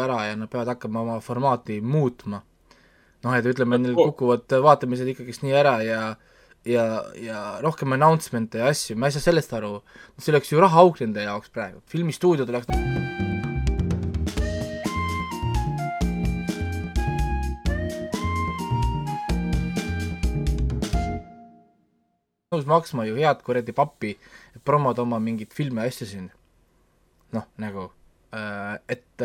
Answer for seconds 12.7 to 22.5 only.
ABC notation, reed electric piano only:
X:1
M:7/8
L:1/8
Q:1/4=128
K:Fdor
V:1 name="Reed electric piano"
[F,B,EF]2 [F,B,EF]2 [F,B,EG]2 z | [F,B,EA]2 [F,B,EA]2 [F,B,EF]2 z | [F,B,EA]2 [F,B,EA]2 [F,B,EF]2 z | [F,B,EF]2 [F,B,EA]2 [F,B,EG]2 z |
[F,B,EB]2 [F,B,EA]2 [F,B,EA]2 z | [F,B,EA] z6 |]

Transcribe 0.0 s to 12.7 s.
ära ja nad peavad hakkama oma formaati muutma. noh, et ütleme, neil kukuvad vaatamised ikkagist nii ära ja ja, ja rohkem announcement'e ja asju, ma ei saa sellest aru. see oleks ju rahaauk nende jaoks praegu, filmistuudiod oleks